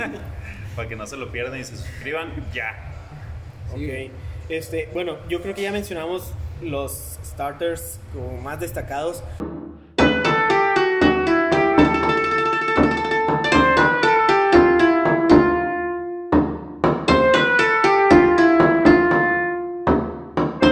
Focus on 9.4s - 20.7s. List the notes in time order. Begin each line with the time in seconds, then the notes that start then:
Already playing: E4
9.98 B4, frame drum
10.24 A4, frame drum
10.49 G4
10.76 F#4
11.01 F#4, frame drum
11.26 E4
11.51 G4, frame drum
11.73 A4
11.78 A4, frame drum
11.85 A4
11.94 A4
12.03 A4, frame drum
12.09 A4
12.17 A4
12.24 A4
12.31 A4
12.38 A4
12.45 A4
12.53 A4
12.61 A4
12.68 A4
12.76 A4, frame drum
12.83 A4
12.91 A4
12.97 A4
13.04 A4
13.11 A4
13.28 frame drum
13.44 D5
13.52 C5, frame drum
13.77 B4, frame drum
14.03 A4 A#4
14.18 A4
14.29 G4
14.52 F4, frame drum
14.79 E4
15.05 frame drum
15.29 F4, frame drum
16.32 frame drum
16.84 frame drum
17.08 C5, frame drum
17.34 B4, frame drum
17.59 A4
17.84 G4
18.10 F4, frame drum
18.17 G4
18.23 F4
18.28 F4
18.35 E4
18.60 frame drum
18.85 F4, frame drum
19.11 frame drum
19.87 frame drum
20.37 frame drum
20.61 C5, frame drum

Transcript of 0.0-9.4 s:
para que no se lo pierdan y se suscriban ya. Sí. Ok. Este, bueno, yo creo que ya mencionamos los starters como más destacados.